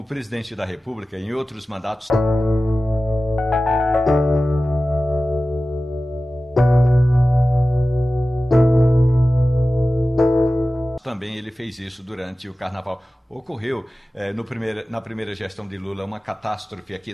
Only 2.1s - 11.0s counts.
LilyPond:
<<
  \new Staff \with { instrumentName = "FM electric piano" } { \time 4/4 \key a \major \tempo 4 = 108 << { r2 r16 fis''16 <e'' gis''>16 <fis'' a''>16 fis''16 <cis'' e''>8 r16 | r1 | r1 | r1 | } \\ { <e' a' cis'' e''>2.~ <e' a' cis'' e''>8 <fis' a' d'' e''>8~ | <fis' a' d'' e''>2.~ <fis' a' d'' e''>8 r8 | <fis' b' d'' fis''>2.~ <fis' b' d'' fis''>8 <e' a' b' e''>8~ | <e' a' b' e''>2~ <e' a' b' e''>8 <e' a' b' e''>4. | } >> }
  \new Staff \with { instrumentName = "FM electric piano" } { \clef bass \time 4/4 \key a \major <a,, a,>2.~ <a,, a,>8 <d, d>8~ | <d, d>2.~ <d, d>8 r8 | <b,, b,>2.~ <b,, b,>8 <b,, b,>8~ | <b,, b,>2.~ <b,, b,>8 r8 | }
>>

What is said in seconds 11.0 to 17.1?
também ele fez isso durante o Carnaval. Ocorreu eh, no primeiro, na primeira gestão de Lula uma catástrofe aqui